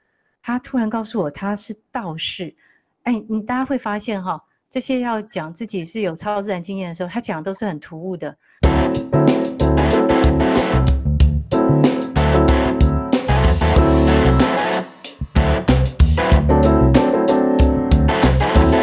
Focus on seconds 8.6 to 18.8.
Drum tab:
CC |----------------|----------------|x---------------|----------------|
HH |x-x-xxx-x-x-x-x-|x-x-xxx-x-x-xxo-|--x-xxx-x-x-xxo-|x-x-x-x-x-x-xxo-|
CP |----------------|----------------|----x-------x---|----x-------x---|
SD |----o-------o---|----o-------o---|----o-------o---|----o-------o---|
BD |o---------o---o-|o-------o-o---o-|o---------o---o-|o-------o-o---o-|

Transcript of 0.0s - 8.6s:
他突然告诉我他是道士。哎，你大家会发现哈，这些要讲自己是有超自然经验的时候，他讲都是很突兀的，